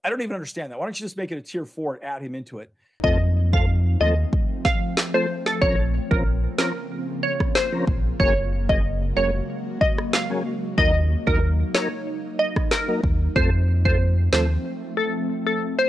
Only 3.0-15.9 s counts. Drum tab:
CP |------------x---|------x-----x---|------------x---|------x-----x---|
SD |----------o-o--o|------o----ro---|-----------ro---|------o----ro---|
BD |o--o----o-o-----|o--o-------o--o-|o--o------o-----|o--o-------o--o-|

CP |------x---------|
SD |------o---------|
BD |o--o------------|